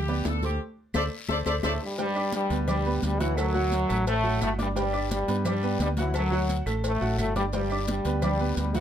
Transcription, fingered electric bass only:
Already playing: D2
0.25 D2
0.95 D2
1.29 D2
1.46 D2
1.64 D2
2.50 D2
3.03 D2
3.90 A1
4.42 G1
5.28 G2
5.79 D2
6.66 A1
7.01 A1
7.18 G1
8.05 D2
8.57 D2

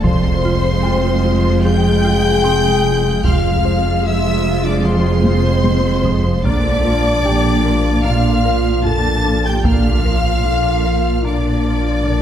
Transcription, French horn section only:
0.05 C4
1.64 G#4
3.24 F4
4.04 F4
4.64 D4
4.84 C4
6.44 D4
8.04 F4
8.85 A4
9.45 G4
9.65 F4
11.23 D4

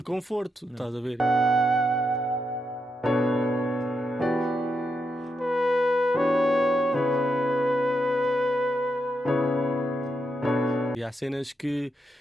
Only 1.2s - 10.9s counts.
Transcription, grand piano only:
Already playing: B2 B3 D4 A4 C#5
3.04 B2 B3 D4 A4 C#5
4.19 E3 B3 F#4 G4 D5
6.14 E3 B3 D4 F#4 G4
6.93 C#3 B3 E4 G#4 C#5
9.25 C#3 B3 E4 G#4 C#5
10.42 B2 B3 D4 A4 C#5

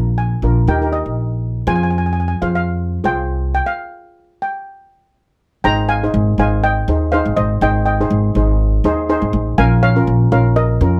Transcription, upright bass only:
Already playing: A#1
0.42 A#1
0.67 D#2
1.06 A#1
1.67 F2
2.42 F2
3.04 C2
5.64 G#1
6.14 G#1
6.38 G#1
6.88 D#2
7.26 G#1
7.37 G#1
7.61 G#1
8.10 G#1
8.35 G#1
8.84 D#2
9.22 G#1
9.33 A1
9.58 A#1
10.07 A#1
10.32 A#1
10.81 F2

